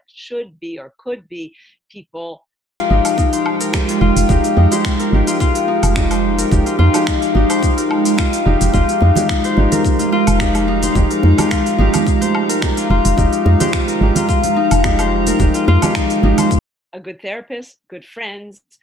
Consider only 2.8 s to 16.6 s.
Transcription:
Already playing: felt piano F3 G#3 D#4 G4, ambient pad G#3 D#4 F5 G5, harp F4 A#4 C5
2.88 fm bass G#1, felt piano F3 G#3 D#4, harp D#4
2.92 felt piano G4
3.05 open hi-hat, low woodblock, shaker
3.18 harp D#4, kick, shaker
3.33 harp C5, open hi-hat, shaker
3.46 low woodblock
3.61 harp A#4, open hi-hat, shaker
3.72 felt piano F3 G#3 D#4 G4, finger snap, kick, shaker
3.88 harp F4, open hi-hat, shaker
4.01 fm bass F1, harp F4
4.16 fm bass F1, open hi-hat, shaker
4.28 fm bass F1, felt piano F3 G#3 D#4 G4, harp D#4, kick, shaker
4.44 open hi-hat, shaker
4.57 fm bass F2, harp D#4
4.71 felt piano F3 G#3 D#4 G4, harp C5, open hi-hat, shaker
4.85 finger snap, kick, shaker
5.00 harp A#4, open hi-hat, shaker
5.10 fm bass G#1, felt piano F3 G#3 D#4 G4
5.27 harp F4, open hi-hat, shaker
5.40 harp F4, kick, shaker
5.55 open hi-hat, shaker
5.68 harp D#4
5.83 fm bass F1, open hi-hat, low woodblock, shaker
5.95 felt piano F3 G#3 D#4 G4, harp D#4, finger snap, kick, shaker
6.11 harp C5, open hi-hat, low woodblock, shaker
6.38 harp A#4, open hi-hat, shaker
6.51 fm bass F1, felt piano F3 G#3 D#4 G4, kick, shaker
6.66 harp F4, open hi-hat, shaker
6.79 fm bass F2, harp F4
6.93 felt piano F3 G#3 D#4 G4, open hi-hat, low woodblock, shaker
7.07 harp D#4, finger snap, kick, shaker
7.22 open hi-hat, shaker
7.33 fm bass G#1, felt piano F3 G#3 D#4 G4, harp D#4
7.49 harp C5, open hi-hat, low woodblock, shaker
7.63 kick, shaker
7.77 harp A#4, open hi-hat, shaker
7.91 low woodblock
8.05 harp F4, open hi-hat, shaker
8.18 harp F4, finger snap, kick, shaker
8.33 open hi-hat, shaker
8.45 fm bass F1, felt piano F3 G#3 D#4 G4, harp D#4
8.61 fm bass F1, open hi-hat, shaker
8.73 fm bass F1, felt piano F3 G#3 D#4 G4, harp F4, ambient pad A#5, kick, shaker
8.89 open hi-hat, shaker
9.01 fm bass F2, harp D#4, muted conga
9.15 felt piano F3 G#3 D#4 G4, open hi-hat, low conga, shaker
9.29 harp D#4, finger snap, kick, shaker
9.44 harp C5, open hi-hat, shaker
9.55 fm bass G#1, felt piano F3 G#3 D#4, high conga
9.59 felt piano G4
9.72 harp A#4, open hi-hat, low conga, shaker
9.84 kick, shaker
9.99 harp F4, open hi-hat, high conga, shaker
10.12 harp F4
10.27 fm bass F1, open hi-hat, low woodblock, shaker
10.39 felt piano F3 G#3 D#4 G4, harp D#4, finger snap, kick, shaker
10.55 open hi-hat, high conga, low woodblock, shaker
10.68 harp D#4
10.83 harp C5, open hi-hat, high conga, shaker
10.94 fm bass F1, felt piano F3 G#3 D#4 G4, kick, shaker
11.10 harp A#4, open hi-hat, shaker
11.23 fm bass F2, muted conga
11.37 felt piano F3 G#3 D#4 G4, harp F4, open hi-hat, low conga, low woodblock, shaker
11.51 harp F4, finger snap, kick, shaker
11.66 open hi-hat, shaker
11.77 fm bass G#1, felt piano F3 G#3 D#4 G4, harp D#4, high conga
11.94 open hi-hat, low conga, low woodblock, shaker
12.06 harp D#4, kick, shaker
12.21 harp C5, open hi-hat, high conga, shaker
12.35 low woodblock
12.49 harp A#4, open hi-hat, shaker
12.61 felt piano F3 G#3 D#4 G4, finger snap, kick, shaker
12.77 harp F4, open hi-hat, shaker
12.90 fm bass F1, harp F4
13.05 fm bass F1, open hi-hat, shaker
13.16 fm bass F1, felt piano F3 G#3 D#4 G4, harp D#4, kick, shaker
13.33 open hi-hat, shaker
13.45 fm bass F2, harp D#4, muted conga
13.59 felt piano F3 G#3 D#4 G4, harp C5, open hi-hat, low conga, shaker
13.73 finger snap, kick, shaker
13.88 harp A#4, open hi-hat, shaker
13.99 fm bass G#1, felt piano F3 G#3 D#4 G4, high conga
14.15 harp F4, open hi-hat, low conga, shaker
14.29 harp F4, kick, shaker
14.44 open hi-hat, high conga, shaker
14.56 harp D#4
14.71 fm bass F1, open hi-hat, low woodblock, shaker
14.82 felt piano F3 G#3 D#4 G4, harp D#4, finger snap, kick, shaker
14.99 harp C5, open hi-hat, high conga, low woodblock, shaker
15.27 harp A#4, open hi-hat, high conga, shaker
15.38 fm bass F1, felt piano F3 G#3 D#4 G4, kick, shaker
15.54 harp F4, open hi-hat, shaker
15.68 fm bass F2, harp F4, muted conga
15.81 felt piano F3 G#3 D#4 G4, open hi-hat, low conga, low woodblock, shaker
15.95 harp D#4, finger snap, kick, shaker
16.10 open hi-hat, shaker
16.21 fm bass G#1, felt piano F3 G#3 D#4, harp D#4, high conga
16.25 felt piano G4
16.38 harp C5, open hi-hat, low conga, low woodblock, shaker
16.51 kick, shaker

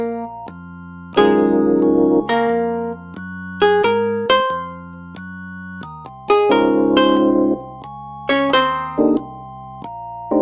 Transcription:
Already playing: tonewheel organ A#1, hollow-body jazz guitar A#3 A#4
0.48 tonewheel organ F2
1.15 tonewheel organ D#2 F#3 C#4 D#4 F4 A#4, hollow-body jazz guitar G#3 G#4
1.82 tonewheel organ C#2
2.29 hollow-body jazz guitar A#3 A#4
2.49 tonewheel organ F2
3.17 tonewheel organ F#2
3.62 hollow-body jazz guitar G#4
3.84 tonewheel organ G#2, hollow-body jazz guitar A#4
4.29 tonewheel organ G#2, hollow-body jazz guitar C5
4.50 tonewheel organ F2
5.16 tonewheel organ F#2
5.83 tonewheel organ D#2
6.06 tonewheel organ C2
6.29 tonewheel organ G#1, hollow-body jazz guitar G#4
6.49 tonewheel organ C#2 G#3 C#4 D#4 F4 C5, hollow-body jazz guitar A#4
6.97 hollow-body jazz guitar C5
7.17 tonewheel organ C2
7.84 tonewheel organ C#2
8.29 hollow-body jazz guitar C#4 C#5
8.50 tonewheel organ D#2, hollow-body jazz guitar C5
8.54 hollow-body jazz guitar C4
8.98 tonewheel organ A#3 D4 D#4 G4 A4
9.17 tonewheel organ C2
9.84 tonewheel organ A#1
10.31 tonewheel organ A3 D4 D#4 G4 C5

